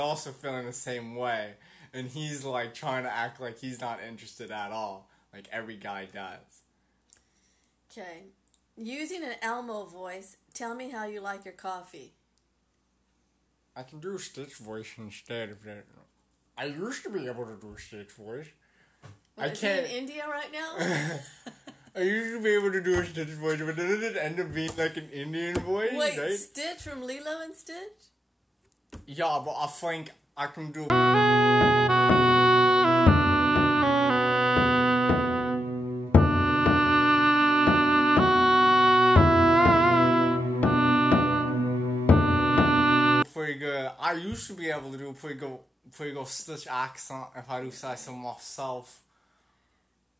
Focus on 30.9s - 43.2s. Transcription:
30.90 36.16 B2 soft
30.90 31.16 F#4 medium
31.15 31.86 G#4 loud
31.61 frame drum soft
31.88 32.10 F#4 medium
32.09 32.86 F#4 medium
32.09 frame drum medium
32.84 33.09 E4 medium
33.06 33.84 D4 medium
33.06 frame drum medium
33.56 frame drum soft
33.82 34.11 C#4 medium
34.09 35.65 B3 medium
34.57 frame drum soft
35.09 frame drum soft
36.14 43.22 B2 soft
36.14 38.20 D4 medium
36.14 frame drum medium
36.66 frame drum medium
37.67 frame drum medium
38.17 39.18 F#4 loud
38.17 frame drum medium
39.16 39.60 E4 medium
39.16 frame drum medium
39.60 39.71 F4 medium
39.65 frame drum medium
39.71 39.84 E4 medium
39.84 39.96 F4 medium
39.96 40.37 E4 medium
40.63 41.56 D4 medium
40.63 frame drum soft
41.12 frame drum medium
42.09 43.22 D4 medium
42.09 frame drum medium
42.58 frame drum medium

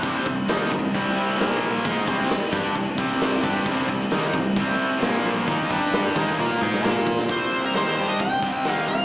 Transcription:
0.03 0.24 C2 medium
0.03 0.25 C3 medium
0.03 0.25 G3 medium
0.03 0.26 C4 medium
0.03 kick loud
0.03 crash medium
0.26 0.47 C2 medium
0.26 0.44 C3 medium
0.26 0.44 G3 medium
0.26 kick medium
0.26 crash medium
0.48 0.70 D#2 loud
0.48 0.71 D#3 medium
0.48 0.71 A#3 loud
0.48 0.71 D#4 medium
0.48 snare loud
0.48 crash medium
0.71 0.92 C2 medium
0.71 0.89 C3 medium
0.71 0.90 G3 medium
0.71 kick medium
0.71 crash medium
0.94 1.36 C2 medium
0.94 1.39 C3 medium
0.94 1.40 G3 medium
0.94 1.40 C4 loud
0.94 kick loud
0.94 crash medium
1.18 crash medium
1.39 1.82 A#1 medium
1.39 1.84 A#2 medium
1.39 1.84 F3 medium
1.39 1.84 A#3 loud
1.39 snare loud
1.39 crash medium
1.63 crash medium
1.85 2.06 G#2 loud
1.85 2.07 G#3 medium
1.85 2.07 D#4 medium
1.85 2.07 G#4 medium
1.85 kick loud
1.85 crash medium
2.07 2.28 C2 medium
2.07 2.30 C3 medium
2.07 2.30 G3 medium
2.07 2.30 C4 medium
2.07 kick loud
2.07 crash medium
2.30 muted fingered electric bass stroke soft
2.30 muted overdriven electric guitar stroke medium
2.30 snare loud
2.30 crash medium
2.52 2.74 G2 medium
2.52 2.74 G3 medium
2.52 2.75 D4 medium
2.52 2.75 G4 loud
2.52 kick loud
2.52 crash medium
2.75 2.96 C2 medium
2.75 2.94 C3 medium
2.75 2.94 G3 medium
2.75 kick medium
2.75 crash medium
2.98 3.40 C2 medium
2.98 3.43 C3 medium
2.98 3.42 G3 medium
2.98 3.43 C4 medium
2.98 kick loud
2.98 crash medium
3.21 snare loud
3.21 crash medium
3.43 3.64 G2 medium
3.43 3.65 G3 medium
3.43 3.65 D4 loud
3.43 3.66 G4 loud
3.43 kick loud
3.43 crash medium
3.66 3.87 C2 medium
3.66 3.87 C3 medium
3.66 3.88 G3 medium
3.66 3.88 C4 loud
3.66 kick loud
3.66 crash medium
3.88 4.10 C2 medium
3.88 4.07 C3 medium
3.88 4.07 G3 medium
3.88 kick medium
3.88 crash medium
4.01 snare soft
4.11 4.32 D#2 medium
4.11 4.33 D#3 medium
4.11 4.33 A#3 medium
4.11 4.34 D#4 loud
4.11 snare loud
4.11 crash medium
4.34 4.55 C2 medium
4.34 4.52 C3 medium
4.34 4.52 G3 medium
4.34 kick medium
4.34 crash medium
4.56 4.99 C2 medium
4.56 5.01 C3 medium
4.56 5.01 G3 medium
4.56 5.02 C4 loud
4.56 kick loud
4.56 crash medium
4.79 crash medium
5.02 5.44 A#1 medium
5.02 5.47 A#2 medium
5.02 5.47 F3 medium
5.02 5.47 A#3 loud
5.02 snare loud
5.02 crash medium
5.25 crash medium
5.48 5.69 D#2 medium
5.48 5.70 D#3 medium
5.48 5.70 A#3 medium
5.48 5.70 D#4 medium
5.48 kick medium
5.48 crash medium
5.71 6.13 G2 medium
5.71 6.15 G3 medium
5.71 6.15 D4 medium
5.71 6.16 G4 loud
5.71 kick loud
5.71 crash medium
5.93 snare loud
5.93 crash medium
6.16 6.37 D#2 medium
6.16 6.38 D#3 medium
6.16 6.38 A#3 loud
6.16 6.38 D#4 loud
6.16 kick loud
6.16 crash medium
6.38 6.59 A#2 medium
6.38 6.60 A#3 medium
6.38 6.61 F4 medium
6.38 6.61 A#4 medium
6.38 high tom medium
6.61 6.82 G#2 loud
6.61 6.84 G#3 medium
6.61 6.85 D#4 medium
6.61 6.85 G#4 medium
6.61 mid tom medium
6.74 snare medium
6.84 7.26 A#2 medium
6.84 7.29 A#3 medium
6.84 7.29 F4 medium
6.84 7.29 A#4 medium
6.84 snare medium
7.07 kick medium
7.19 snare medium
7.29 7.71 C2 medium
7.29 7.74 C3 medium
7.29 7.74 G3 medium
7.29 7.75 C4 medium
7.29 7.65 C5 medium
7.29 kick medium
7.29 open hi-hat soft
7.66 7.75 A#4 medium
7.74 7.95 D#2 medium
7.74 7.96 D#3 medium
7.74 7.97 A#3 medium
7.74 7.97 D#4 loud
7.74 8.06 C5 medium
7.74 snare loud
7.74 open hi-hat soft
7.97 8.18 G2 medium
7.97 8.19 G3 medium
7.97 8.20 D4 medium
7.97 8.20 G4 medium
8.08 8.20 D#5 medium
8.20 8.41 C2 medium
8.20 8.38 C3 medium
8.20 8.39 G3 medium
8.20 8.73 G5 medium
8.20 kick medium
8.20 open hi-hat soft
8.42 8.64 C2 medium
8.42 8.65 C3 medium
8.42 8.65 G3 medium
8.42 8.66 C4 medium
8.42 kick medium
8.65 8.86 D#2 medium
8.65 8.88 D#3 medium
8.65 8.88 A#3 medium
8.65 8.88 D#4 medium
8.65 snare medium
8.65 open hi-hat soft
8.73 8.88 F5 medium
8.88 9.05 C2 medium
8.88 9.05 C3 medium
8.88 9.05 G3 medium
8.88 9.05 F5 medium

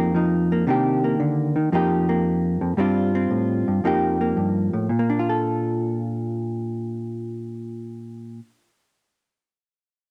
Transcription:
0.00 0.67 F2 medium
0.00 0.13 F3 medium
0.00 0.51 A#3 medium
0.00 0.15 D#4 medium
0.00 0.70 G4 medium
0.15 0.65 F3 medium
0.15 0.65 D#4 medium
0.52 0.65 A#3 medium
0.67 1.19 C3 medium
0.67 1.55 D#3 medium
0.67 1.03 A#3 medium
0.67 1.71 D4 medium
0.67 1.75 G4 medium
1.04 1.71 A#3 medium
1.20 1.56 D3 medium
1.56 1.72 D#3 medium
1.72 2.60 F2 medium
1.72 2.78 F3 medium
1.72 2.08 A#3 medium
1.72 2.77 D#4 medium
1.72 2.77 G4 medium
2.09 2.76 A#3 medium
2.61 2.77 F2 medium
2.77 3.30 G2 medium
2.77 3.82 G3 medium
2.77 3.14 C4 medium
2.77 3.83 D4 medium
2.77 3.85 F4 medium
3.15 3.82 C4 medium
3.31 3.67 A2 medium
3.68 3.84 G2 medium
3.84 4.36 F2 medium
3.84 4.88 F3 medium
3.84 4.20 A#3 medium
3.84 4.89 D#4 medium
3.84 4.90 G4 medium
4.21 4.88 A#3 soft
4.37 4.73 G2 medium
4.73 4.90 A2 medium
4.89 8.39 A#2 medium
4.99 8.49 A#3 medium
5.10 8.60 D4 medium
5.19 8.69 F4 medium
5.29 8.79 A4 soft

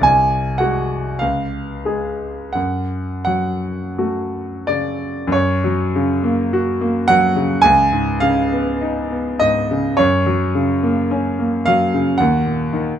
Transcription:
0.01 1.16 C2 medium
0.01 0.60 G#5 medium
0.58 1.17 G#3 soft
0.58 1.17 F#4 soft
0.58 1.19 F#5 medium
1.19 2.51 C#2 medium
1.19 2.54 F5 medium
1.85 2.51 G#3 soft
1.85 2.52 G#4 soft
2.53 5.26 F#2 soft
2.53 3.23 F#5 medium
3.25 4.39 F#3 soft
3.25 4.67 F#5 medium
3.98 4.65 A3 soft
3.98 4.65 F#4 soft
4.67 5.35 C#3 soft
4.67 5.34 D5 medium
5.27 7.57 F#2 medium
5.32 7.07 C#5 medium
5.64 6.12 F#3 medium
5.96 6.42 C#3 medium
6.24 6.69 A#3 medium
6.53 6.98 F#4 medium
6.81 7.25 A#3 medium
7.08 7.53 F#3 medium
7.08 7.64 F#5 loud
7.36 7.64 C#3 medium
7.62 9.94 C#2 medium
7.62 8.21 G#5 loud
7.93 8.40 G#2 soft
8.20 8.69 C#3 medium
8.20 9.40 F5 loud
8.52 9.00 B3 medium
8.81 9.29 D#4 medium
9.11 9.58 B3 soft
9.39 9.87 G#2 medium
9.39 9.97 D#5 medium
9.71 9.99 C#3 medium
9.97 12.16 F#2 medium
9.97 11.66 C#5 medium
10.26 10.71 F#3 medium
10.55 11.00 C#3 medium
10.83 11.28 A#3 medium
11.11 11.56 C#4 medium
11.39 11.83 A#3 medium
11.66 12.10 F#3 medium
11.66 12.19 F5 loud
11.94 12.20 C#3 medium
12.18 12.99 D#2 medium
12.18 12.72 F#5 medium
12.46 12.89 A#2 soft
12.73 12.99 D#3 medium

